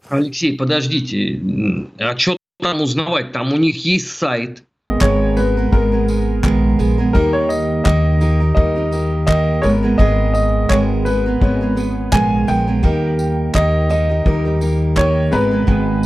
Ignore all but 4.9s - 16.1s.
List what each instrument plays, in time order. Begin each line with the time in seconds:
Already playing: steel-string acoustic guitar G#2 D#3 G#3 B3 G#4 A#4, felt piano G#3 B3 A#4, upright piano D#5
5.01 upright bass G#1, steel-string acoustic guitar G#2 D#3 G#3 B3 G#4 A#4, upright piano C#5, kick, clap
5.37 steel-string acoustic guitar G#3 B3 G#4 A#4, upright piano B4, tambourine
5.57 steel-string acoustic guitar G#3 B3 G#4 A#4
5.71 upright bass G#1, felt piano G#3 B3 A#4, steel-string acoustic guitar G#3 B3 G#4 A#4, upright piano A#4, kick
5.92 steel-string acoustic guitar G#3 B3 G#4 A#4
6.08 steel-string acoustic guitar G#3 B3 G#4 A#4, tambourine
6.43 upright bass A#1, steel-string acoustic guitar G#2 D#3 G#3 B3 G#4 A#4, kick, clap
6.79 upright bass A#1, steel-string acoustic guitar G#3 B3 G#4 A#4, tambourine
6.98 steel-string acoustic guitar G#3 B3 G#4 A#4
7.13 upright bass D#2, steel-string acoustic guitar D#3 A#3 D#4 G4 A#4, felt piano G3 D#4 A#4, upright piano A#4, kick
7.33 upright piano C#5
7.49 upright piano D#5, tambourine
7.84 upright bass D#2, steel-string acoustic guitar D#3 A#3 D#4 G4 A#4, upright piano D#5, kick, clap
8.21 steel-string acoustic guitar A#3 D#4 G4 A#4, tambourine
8.40 steel-string acoustic guitar D#4 G4 A#4
8.55 upright bass D#2, felt piano G3 D#4 A#4, steel-string acoustic guitar A#3 D#4 G4 A#4, upright piano D#5, kick
8.76 steel-string acoustic guitar D#4 G4 A#4
8.92 steel-string acoustic guitar A#3 D#4 G4 A#4, tambourine
9.27 steel-string acoustic guitar D#3 A#3 D#4 G4 A#4, upright piano D#5, kick, clap
9.62 upright bass G#1, felt piano G#3 A#3 A#4, steel-string acoustic guitar G#3 B3 G#4 A#4, upright piano C#5, tambourine
9.69 felt piano B3
9.83 steel-string acoustic guitar G#3 B3 G#4 A#4
9.98 upright bass G#1, steel-string acoustic guitar G#2 D#3 G#3 B3 G#4 A#4, upright piano D#5, kick
10.34 upright piano D#5, tambourine
10.69 upright bass G#1, steel-string acoustic guitar G#2 D#3 G#3 B3 G#4 A#4, upright piano C#5, kick, clap
11.05 steel-string acoustic guitar G#3 B3 G#4 A#4, upright piano B4, tambourine
11.26 steel-string acoustic guitar G#3 B3 G#4 A#4
11.40 upright bass G#1, felt piano G#3 B3 C#5, steel-string acoustic guitar G#3 B3 G#4 A#4, kick
11.61 steel-string acoustic guitar G#3 B3 G#4 A#4
11.76 steel-string acoustic guitar G#3 B3 G#4, tambourine
12.12 upright bass A#1, steel-string acoustic guitar G#2 D#3 G#3 B3 G#4 A#4, upright piano G#5, kick, clap
12.47 upright bass A#1, steel-string acoustic guitar G#3 B3 G#4 A#4, upright piano G5, tambourine
12.67 steel-string acoustic guitar G#3 B3 G#4 A#4
12.83 upright bass D#2, steel-string acoustic guitar D#3 A#3 D#4 G4 A#4, felt piano G3 D#4 A#4, kick
13.19 tambourine
13.54 upright bass D#2, steel-string acoustic guitar D#3 A#3 D#4 G4 A#4, upright piano D#5, kick, clap
13.89 steel-string acoustic guitar A#3 D#4 G4 A#4, upright piano D#5, tambourine
14.09 steel-string acoustic guitar D#4 G4 A#4
14.25 upright bass D#2, felt piano G3 D#4 A#4, steel-string acoustic guitar A#3 D#4 G4 A#4, kick
14.45 steel-string acoustic guitar D#4 G4 A#4
14.61 steel-string acoustic guitar A#3 D#4 G4 A#4, tambourine
14.96 steel-string acoustic guitar D#3 A#3 D#4 G4 A#4, upright piano C#5, kick, clap
15.31 upright bass G#1, felt piano G#3 B3 A#5, steel-string acoustic guitar G#3 B3 G#4 A#4, upright piano B4, tambourine
15.51 steel-string acoustic guitar G#3 B3 G#4 A#4
15.67 upright bass G#1, steel-string acoustic guitar G#2 D#3 G#3 B3 G#4, kick